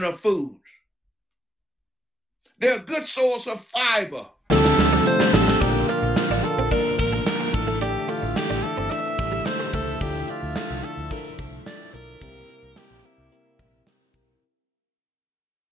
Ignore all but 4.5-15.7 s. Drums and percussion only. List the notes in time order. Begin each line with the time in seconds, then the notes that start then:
4.51 snare
4.65 snare
4.79 snare
5.06 tambourine
5.20 snare
5.34 snare
5.48 snare
5.62 kick, closed hi-hat
5.89 closed hi-hat
6.16 snare, closed hi-hat
6.44 closed hi-hat
6.71 kick, closed hi-hat
6.99 kick, closed hi-hat
7.27 snare, closed hi-hat
7.54 kick, closed hi-hat
7.81 closed hi-hat
8.09 closed hi-hat
8.36 snare, closed hi-hat
8.64 closed hi-hat
8.91 closed hi-hat
9.18 kick, closed hi-hat
9.46 snare, closed hi-hat
9.73 kick, closed hi-hat
10.01 kick, closed hi-hat
10.28 closed hi-hat
10.56 snare, closed hi-hat
10.83 closed hi-hat
11.11 kick, closed hi-hat
11.38 kick, closed hi-hat
11.66 snare, closed hi-hat
11.94 closed hi-hat
12.21 kick, closed hi-hat
12.49 closed hi-hat
12.76 snare, closed hi-hat
13.04 closed hi-hat
13.32 closed hi-hat
13.59 kick, closed hi-hat
13.87 snare, closed hi-hat
14.14 kick, closed hi-hat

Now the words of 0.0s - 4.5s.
of foods. They're a good source of fiber.